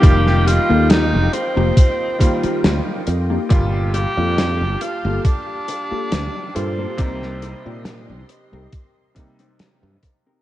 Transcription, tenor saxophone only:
X:1
M:4/4
L:1/8
Q:"Swing 16ths" 1/4=69
K:Gm
V:1 name="Tenor saxophone"
G F E C4 z | z G2 F D3 C- | C3 z4 z |]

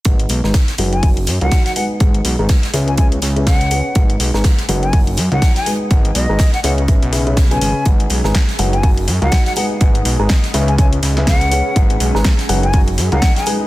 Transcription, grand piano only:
X:1
M:4/4
L:1/16
Q:"Swing 16ths" 1/4=123
K:G#m
V:1 name="Grand piano"
[G,DGBf]3 [G,DGBa] z2 [F,DGBf] z [F,DFAf] z2 [F,DFAf]3 [G,DGBg]2 | [G,DGBf]3 [G,DGBa] z2 [C,CGBe] z [C,CGBe] z2 [C,CGBe]3 [CGBf]2 | [G,DGBf]3 [G,DGBa] z2 [F,DGBf] z [F,DFAf] z2 [F,DFAf]3 [G,DGBg]2 | [G,DGBf]3 [G,DGBa] z2 [C,CGBe] z [C,CGBe] z [C,CGBe] [C,CGBe] z [C,CGBg]3 |
[G,DGBf]3 [G,DGBa] z2 [F,DGBf] z [F,DFAf] z2 [F,DFAf]3 [G,DGBg]2 | [G,DGBf]3 [G,DGBa] z2 [C,CGBe] z [C,CGBe] z2 [C,CGBe]3 [CGBf]2 | [G,DGBf]3 [G,DGBa] z2 [F,DGBf] z [F,DFAf] z2 [F,DFAf]3 [G,DGBg]2 |]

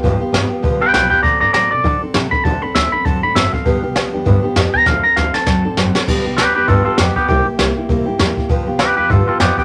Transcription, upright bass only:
X:1
M:4/4
L:1/8
Q:"Swing" 1/4=198
K:Gmix
V:1 name="Upright bass" clef=bass
G,,, z G,,, z B,,, D,, B,,, z | D,, G,, A,, B,, D, z C, z | D,, z D,, z ^F,, A,, ^F,,, z | G,,, C,, D,, E,, G,, z F,, z |
D,, z D,, z ^F,, A,, ^F,,, z | G,,, C,, D,, E,, G,, z F,, z | C,, z C,, z E,, G,, E,, z | G,,, C,, D,, E,, G,, z F,, z |]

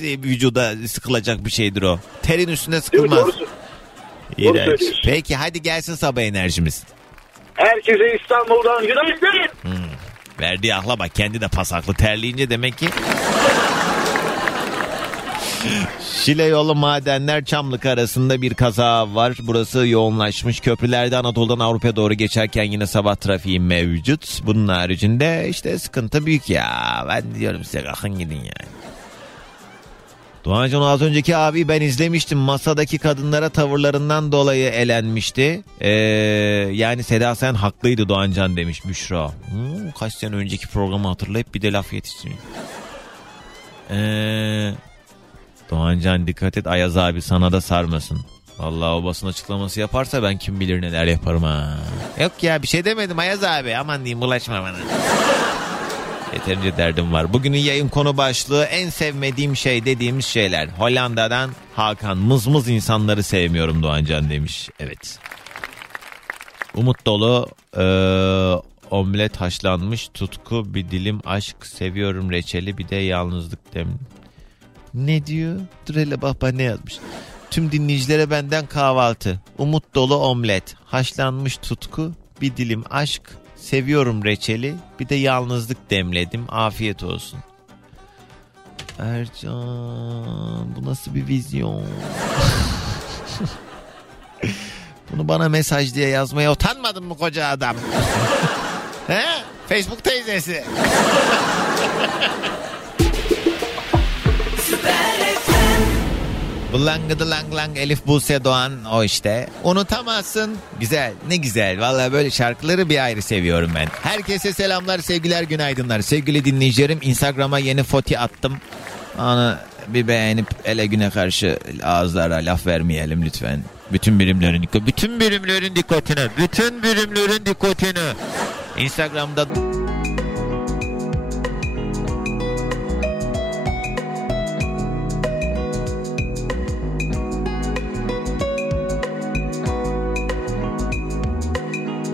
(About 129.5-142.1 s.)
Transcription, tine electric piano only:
X:1
M:4/4
L:1/8
Q:"Swing 16ths" 1/4=95
K:G#phr
V:1 name="Tine electric piano"
[G,B,DF]3 [G,B,DF]4 [G,B,DG] | [G,B,DF]3 [D,G,B,F]4- [D,G,B,F] | [D,G,B,F]3 [G,B,DF]4- [G,B,DF] | [G,B,DF]3 [G,B,DF]4- [G,B,DF] |
[G,B,DF]3 [G,B,DF]4 [G,B,DG] |]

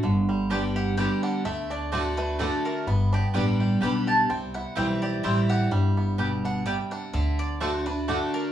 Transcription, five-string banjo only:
X:1
M:3/4
L:1/8
Q:"Swing" 1/4=127
K:G
V:1 name="Five-string banjo"
D, G, D G G, D | A, D D A, D D | B, D G, G G, G | C E G, G G, G |
G, B, G, D G, D | D,2 D D A, D |]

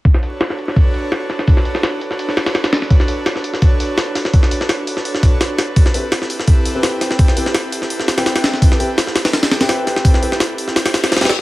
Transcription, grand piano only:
X:1
M:4/4
L:1/16
Q:1/4=168
K:Bphr
V:1 name="Grand piano"
z16 | z16 | z16 | z16 |
z2 [CEGB] z8 [CEGB]4- [CEGB]- | [CEGB]2 [CEGB] z8 [CEGB]4- [CEGB]- | [CEGB]2 [CEGB] z8 [CEGB]4- [CEGB]- | [CEGB]2 [CEGB] z8 z2 [CEGB] z2 |]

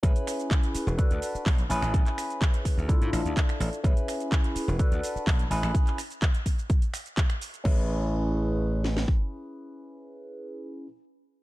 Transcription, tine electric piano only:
X:1
M:4/4
L:1/8
Q:1/4=126
K:A
V:1 name="Tine electric piano"
[CEGB]4 [DFAB]3 [CEGB]- | [CEGB]4 [DE=FA]4 | [CEGB]4 [DFAB]3 [CEGB]- | [CEGB] z6 z |
[CEGB]8- | [CEGB]8 |]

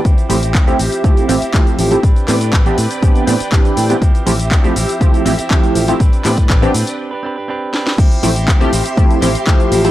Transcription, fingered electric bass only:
X:1
M:4/4
L:1/8
Q:1/4=121
K:Ddor
V:1 name="Fingered electric bass" clef=bass
D,, A,,, D,, A,,, D,, A,,, D,, A,,, | A,,, A,, A,,, A,, A,,, A,, A,,, A,, | D,, A,,, D,, A,,, D,, A,,, D,, A,,, | A,,, A,, A,,, A,, z4 |
D,, A,,, D,, A,,, D,, A,,, D,, A,,, |]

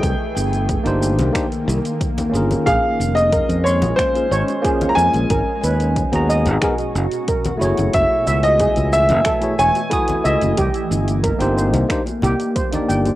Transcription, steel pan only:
X:1
M:4/4
L:1/16
Q:1/4=91
K:Cphr
V:1 name="Steel pan"
z16 | A2 z2 B z c'2 z2 d z A2 z2 | B z _c2 z2 e z A2 z2 B z d2 | z2 _f z A2 z2 =A z d2 z2 f z |
G2 z2 B z c2 z2 G2 c2 g2 |]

